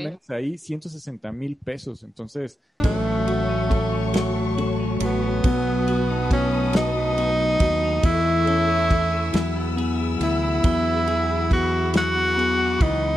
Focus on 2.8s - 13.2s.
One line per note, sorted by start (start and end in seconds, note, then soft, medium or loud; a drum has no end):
2.80 4.97 A1 loud
2.80 3.06 A3 medium
2.80 2.93 D4 medium
2.80 7.98 F#4 medium
2.80 2.93 G4 medium
2.80 5.41 C#5 medium
2.80 5.41 A5 medium
2.80 5.41 C#6 medium
2.80 kick loud
2.80 ride medium
2.84 4.13 F#3 medium
2.84 3.68 A3 medium
2.84 4.54 A3 medium
3.06 3.70 A3 soft
3.27 4.57 F#4 medium
3.27 4.11 F#4 medium
3.27 ride soft
3.49 3.91 C#4 medium
3.70 4.56 A3 medium
3.70 4.35 A3 medium
3.70 kick medium
3.70 ride medium
3.92 4.78 C#4 medium
4.13 5.44 F#3 medium
4.13 5.00 F#4 medium
4.13 snare loud
4.13 ride medium
4.36 5.01 A3 medium
4.58 5.42 A3 medium
4.58 5.88 F#4 medium
4.58 ride soft
4.80 5.21 C#4 medium
5.00 5.42 A1 medium
5.00 5.66 A3 medium
5.00 5.43 F#4 medium
5.00 ride medium
5.05 6.29 B3 medium
5.22 5.53 C#4 medium
5.44 7.56 B1 loud
5.44 6.74 F#3 medium
5.44 6.30 B3 medium
5.44 8.01 B4 medium
5.44 8.01 A5 medium
5.44 8.01 D#6 medium
5.44 kick loud
5.44 ride medium
5.66 6.32 A3 medium
5.88 7.17 F#4 medium
5.88 6.73 F#4 medium
5.88 ride soft
6.10 6.52 D#4 medium
6.31 6.96 A3 medium
6.31 7.16 B3 medium
6.31 6.72 C#4 medium
6.31 kick medium
6.31 ride medium
6.54 7.38 D#4 medium
6.73 8.04 F#3 medium
6.73 8.07 D#4 loud
6.73 7.59 F#4 medium
6.73 snare loud
6.73 ride medium
6.97 7.60 A3 medium
7.17 8.01 B3 medium
7.17 8.12 F#4 medium
7.17 ride soft
7.40 7.82 D#4 medium
7.60 8.01 D#2 medium
7.60 8.12 A3 medium
7.60 8.02 F#4 medium
7.60 kick medium
7.60 ride medium
7.83 8.13 D#4 medium
8.03 9.29 E2 loud
8.03 8.89 E3 medium
8.03 9.33 E3 medium
8.03 9.78 E4 loud
8.03 9.32 A4 medium
8.03 9.32 E5 medium
8.03 9.32 C#6 medium
8.03 11.90 E6 medium
8.03 kick loud
8.03 ride medium
8.26 8.89 A3 medium
8.46 9.30 C#4 medium
8.46 9.43 A4 medium
8.46 ride soft
8.69 9.11 C#4 medium
8.90 9.31 E3 medium
8.90 9.42 A3 medium
8.90 kick medium
8.90 ride soft
9.12 9.42 C#4 medium
9.33 10.16 E2 medium
9.33 10.18 E3 medium
9.33 10.64 F#3 medium
9.33 13.17 G#4 medium
9.33 13.17 F#5 medium
9.33 13.17 B5 medium
9.33 snare medium
9.33 ride medium
9.56 10.21 B3 medium
9.76 10.62 B3 soft
9.76 11.07 G#4 medium
9.76 ride soft
9.99 10.41 E4 medium
10.20 10.61 D2 medium
10.20 11.06 E3 soft
10.20 10.86 B3 soft
10.20 11.48 E4 loud
10.20 ride medium
10.42 11.29 E4 medium
10.63 12.76 E2 loud
10.63 11.94 F#3 medium
10.63 11.49 B3 medium
10.63 kick loud
10.63 ride medium
10.86 11.51 B3 medium
11.07 11.92 E3 medium
11.07 12.36 G#4 medium
11.07 ride soft
11.30 11.71 E4 medium
11.50 12.35 B3 medium
11.50 12.15 B3 medium
11.50 11.92 F#4 medium
11.50 kick medium
11.50 ride soft
11.72 12.58 E4 medium
11.94 12.79 E3 medium
11.94 13.17 F#3 medium
11.94 12.84 F#4 loud
11.94 13.17 D6 medium
11.94 snare medium
11.94 ride medium
12.16 12.81 B3 medium
12.36 13.17 B3 medium
12.36 13.17 G#4 medium
12.36 ride soft
12.59 13.02 E4 medium
12.80 13.17 C#2 medium
12.80 13.17 E3 medium
12.80 13.17 B3 medium
12.80 13.17 D#4 loud
12.80 kick medium
12.80 ride medium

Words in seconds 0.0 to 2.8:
menos ahí 160 mil pesos. Entonces,